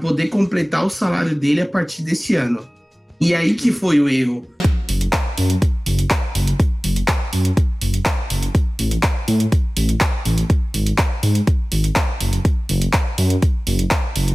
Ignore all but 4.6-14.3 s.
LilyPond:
<<
  \new Staff \with { instrumentName = "Detuned saw bass" } { \clef bass \time 4/4 \key fis \minor \tempo 4 = 123 r8 fis,,8 r8 fis,8 r8 fis,,8 r8 fis,,8 | r8 fis,,8 r8 fis,8 r8 fis,,8 r8 fis,,8 | r8 a,,8 r8 a,8 r8 a,,8 r8 a,,8 | r8 gis,,8 r8 gis,8 r8 gis,,8 r8 fis,,8 |
r8 fis,,8 r8 fis,8 r8 fis,,8 r8 fis,,8 | }
  \new DrumStaff \with { instrumentName = "Drums" } \drummode { \time 4/4 <hh bd>8 hho16 hh16 <hc hh bd>8 hho16 hh16 <hh bd>8 hho16 hh16 <hc hh bd>8 hho16 hh16 | <hh bd>8 hho16 hh16 <hc hh bd>8 hho16 hh16 <hh bd>8 hho16 hh16 <hc hh bd>8 hho16 hh16 | <hh bd>8 hho16 hh16 <hc hh bd>8 hho16 hh16 <hh bd>8 hho16 hh16 <hc hh bd>8 hho16 hh16 | <hh bd>8 hho16 hh16 <hc hh bd>8 hho16 hh16 <hh bd>8 hho16 hh16 <hc hh bd>8 hho16 hh16 |
<hh bd>8 hho16 hh16 <hc hh bd>8 hho16 hh16 <hh bd>8 hho16 hh16 <hc hh bd>8 hho16 hh16 | }
>>